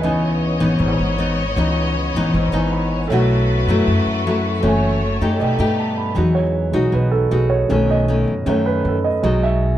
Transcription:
0.00 C#2 C#3 E3 B3 E4 B4 C#5 D#5
0.04 B3 D#4 G#5
0.60 G#1 E3 B3 D#4
0.79 G#1 G#2
0.99 G#1
1.18 E3 B3 D#4
1.56 C#2 C#3 E3 B3 D#4
2.15 G#1 E3 B3 D#4
2.34 G#1 G#2
2.52 G#1 E3 B3 D#4 E4 B4 D#5 G#5
2.72 B5
3.08 B1 F#3 A3 F#4 A4 B4 C#5 E5
3.12 B2 A3 E4 F#5
3.67 F#2 F#3 A3 E4
3.87 F#2
4.06 F#2
4.27 F#3 A3 E4
4.61 F#1 F#2 E3 A3 C#4 A4 C#5
4.65 E5 G#5
5.21 F#2 A3 D#4 G4
5.37 B1 A3 A4 D5 D#5
5.41 B2 D#4 G4 B4 G5
5.59 G2 A3 D#4 G4 G5
5.79 A5
5.98 B5
6.15 E2 E3 F#3 G#3 D#4 F#4
6.35 C#5
6.71 B1 F#3 G#3 D#4 F#4
6.92 B1 B2 B4
7.11 A4
7.31 B1 G#3 D#4 F#4 G#4
7.50 C#5
7.69 B1 B2 D#3 A3 C#4
7.91 D#5
8.08 D#3 A3 C#4
8.27 F#2
8.46 F#2 D#3 A3 C#4 C#5
8.66 B4
8.85 F#2 A4
9.04 D#5
9.22 B1 B2 F#3 G#3 D#4 D#5
9.43 E5

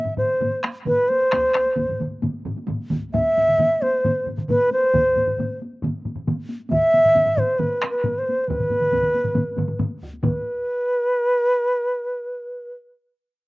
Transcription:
Already playing: E5
0.05 taiko low-mid, taiko mid, taiko high
0.17 C5, taiko low-mid, taiko mid, taiko high
0.30 taiko high
0.41 taiko low-mid, taiko mid, taiko high
0.63 taiko rim, taiko high
0.85 B4, taiko low-mid, taiko mid, taiko high
0.99 taiko high
1.09 C5, taiko high
1.22 taiko high
1.31 taiko rim, taiko, taiko high
1.44 taiko high
1.54 taiko rim
1.55 taiko rim, taiko high
1.66 taiko high
1.76 taiko, taiko low-mid, taiko mid, taiko high
1.89 taiko low-mid, taiko mid
2.00 taiko low-mid, taiko mid, taiko high
2.11 taiko high
2.22 taiko low-mid, taiko mid, taiko high
2.34 taiko high
2.45 taiko low-mid, taiko mid, taiko high
2.57 taiko high
2.67 taiko low-mid, taiko mid, taiko high
2.79 taiko high
2.90 taiko, taiko low-mid, taiko mid, taiko high
3.02 taiko high
3.13 E5, taiko, taiko low-mid, taiko mid, taiko high
3.26 taiko high
3.37 taiko low-mid, taiko mid, taiko high
3.48 taiko low-mid, taiko mid
3.58 taiko low-mid, taiko mid, taiko high
3.82 C5, taiko high
3.94 taiko high
4.05 taiko low-mid, taiko mid, taiko high
4.26 taiko low-mid, taiko mid, taiko high
4.37 taiko low-mid, taiko mid
4.48 B4, taiko low-mid, taiko mid, taiko high
4.72 C5, taiko high
4.84 taiko high
4.94 taiko, taiko low-mid, taiko mid, taiko high
5.16 taiko low-mid, taiko mid, taiko high
5.27 taiko low-mid, taiko mid, taiko high
5.38 taiko low-mid, taiko mid, taiko high
5.50 taiko high
5.62 taiko high
5.73 taiko high
5.83 taiko low-mid, taiko mid, taiko high
5.96 taiko high
6.05 taiko low-mid, taiko mid, taiko high
6.16 taiko low-mid, taiko mid
6.27 taiko low-mid, taiko mid, taiko high
6.39 taiko high
6.49 taiko high
6.59 taiko high
6.70 E5, taiko, taiko low-mid, taiko mid, taiko high
6.94 taiko low-mid, taiko mid, taiko high
7.05 taiko low-mid, taiko mid, taiko high
7.15 taiko low-mid, taiko mid, taiko high
7.27 taiko low-mid, taiko mid
7.37 C5, taiko low-mid, taiko mid, taiko high
7.49 taiko high
7.59 B4, taiko low-mid, taiko mid, taiko high
7.82 taiko rim, taiko high
7.90 B4
8.04 taiko low-mid, taiko mid, taiko high
8.18 C5, taiko high
8.29 taiko high
8.40 taiko high
8.44 C5, taiko mid
8.48 B4, taiko, taiko low-mid, taiko high
8.59 taiko low-mid, taiko mid, taiko high
8.70 taiko low-mid, taiko mid, taiko high
8.80 taiko low-mid, taiko mid, taiko high
8.92 taiko, taiko low-mid, taiko mid, taiko high
9.03 taiko low-mid, taiko mid, taiko high
9.14 taiko high
9.24 taiko low-mid, taiko mid, taiko high
9.35 taiko low-mid, taiko mid, taiko high
9.57 taiko low-mid, taiko mid, taiko high
9.68 taiko low-mid, taiko mid
9.79 taiko low-mid, taiko mid, taiko high
9.91 taiko high
10.03 taiko
10.14 taiko high
10.23 B4, taiko, taiko low-mid, taiko mid, taiko high

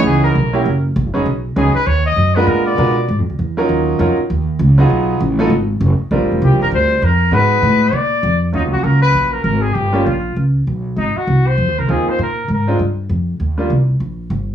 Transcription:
Already playing: E3 B3 C#4 D#4 G#4
0.04 C#2 G#4
0.24 A#4
0.35 B1
0.53 F#3 A#3 C#4 E4 G4
0.65 F#1
0.96 A#1
1.06 F#1
1.14 E1 F#3 B3 C#4 D#4 G#4
1.26 B1
1.56 C#2 F#3 B3 C#4 D#4 G#4
1.75 B4, muted upright bass stroke
1.86 D#2 C#5
2.06 D#5
2.16 F#2
2.35 G#3 B3 D4 F4 A#4 B4
2.47 A#2 A#4
2.66 D5
2.77 B2 G#3 B3 D4 F4 A#4
3.08 G#2
3.19 F2
3.30 D2
3.39 E2
3.57 F#3 C#4 D#4 F4 A#4
3.69 D#2
3.99 F2 F#3 C#4 D#4 F4 A#4
4.17 muted upright bass stroke
4.30 D#2
4.59 C#2
4.78 F#3 B3 D#4 F4 G#4
4.90 B1
5.20 A1
5.39 F#3 B3 D#4 F4 A4
5.50 G#1
5.81 F#1
5.99 muted upright bass stroke
6.11 A#1 G3 C4 D4 F4 A#4
6.22 G1
6.32 F1
6.42 C2 G4
6.52 A#1
6.62 G1 A#4
6.72 D2 C5
7.02 F2 A#4
7.31 G#2 G#3 B3 D#4 F#4 B4
7.62 A2
7.93 A#2 D5
8.23 F2
8.53 D#2 A#2 F#3 C#4 D#4 F4
8.64 C#2
8.72 A#1 F#4
8.84 C#2 A#4
9.02 B4
9.14 A#1
9.32 A#4
9.44 G#1 A#4
9.62 G#4
9.74 G1 G4
9.93 G3 A#3 C#4 F4
10.05 A#1 F4
10.36 C#2
10.67 B1
10.97 G#1 D#4
11.15 F#4, muted upright bass stroke
11.27 C2
11.47 C5
11.58 F2
11.68 D#2
11.79 C2 A#4
11.88 D#2 A#3 C4 D#4 F4 G#4
12.07 C5, muted upright bass stroke
12.19 A#2 A#4
12.48 G#2
12.53 A#4
12.67 G#3 C4 D4 F4
12.79 G2
13.09 F2
13.40 D#2
13.58 G3 A#3 D4 F4
13.70 C2
14.00 A#1
14.30 G1

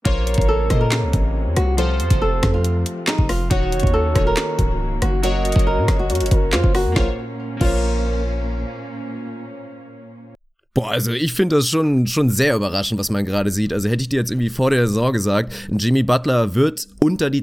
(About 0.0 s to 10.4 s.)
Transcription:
0.04 A#1 C3 C#3 A#3 F4 A#4 C5 C#5, kick, closed hi-hat
0.27 closed hi-hat
0.34 A1, kick, closed hi-hat
0.41 closed hi-hat
0.48 A4
0.69 A#2 A#3 F4 C5 D#5, kick, cross-stick, closed hi-hat
0.81 A#4
0.92 snare, clap, closed hi-hat
1.03 C2
1.13 A1, kick, closed hi-hat
1.46 F2
1.56 C2 F#4, cross-stick, closed hi-hat
1.77 F3 A3 F4 A4 C5, closed hi-hat
2.00 F2, closed hi-hat
2.10 F1 F3 F4 A4 C5, kick, closed hi-hat
2.22 A4
2.43 F2, kick, cross-stick, snare, closed hi-hat
2.54 F4
2.65 closed hi-hat
2.86 closed hi-hat
3.07 D#4, snare, clap
3.18 F1, kick
3.29 F4, cross-stick, open hi-hat
3.50 D#1 D#3 A#3 C#4 D#4 F#4 C#5, kick, closed hi-hat
3.72 F1, closed hi-hat
3.80 D#2, kick, closed hi-hat
3.87 closed hi-hat
3.94 A4
4.15 D#1 D#3 D#4 F#4 C#5, kick, cross-stick, closed hi-hat
4.27 A#4
4.37 snare, clap, closed hi-hat
4.59 C#1, kick, closed hi-hat
5.02 F#1 F#4, cross-stick, closed hi-hat
5.22 F#3 C#4 F#4 A#4 C#5 D#5, closed hi-hat
5.45 closed hi-hat
5.52 F#1 F#3 F#4 A#4, kick, closed hi-hat
5.57 D#5, closed hi-hat
5.67 A#4
5.77 A#2
5.88 F#1, kick, cross-stick, snare, closed hi-hat
5.99 F#4
6.10 F#2 C#5, closed hi-hat
6.15 closed hi-hat
6.20 F#1, closed hi-hat
6.26 closed hi-hat
6.31 F#1 A#4, kick, closed hi-hat
6.53 F#2 F4 C5, snare, clap
6.64 F#1, kick
6.74 F#4 A#4, cross-stick, open hi-hat
6.85 F#2
6.92 A#2 A#3 C#4 F4
6.96 A#1 F4 A#4 C5 C#5, kick, snare
7.57 A#1 A#3 F4, kick, crash
7.61 A#4 C5 C#5

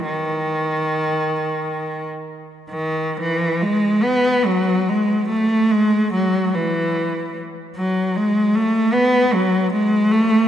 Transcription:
0.06 D#3
2.70 D#3
3.21 E3
3.62 G#3
4.03 B3
4.45 F#3
4.88 G#3
5.29 A3
5.72 G#3
6.13 F#3
6.55 E3
7.76 F#3
8.16 G#3
8.55 A3
8.94 B3
9.34 F#3
9.73 G#3
10.11 A3

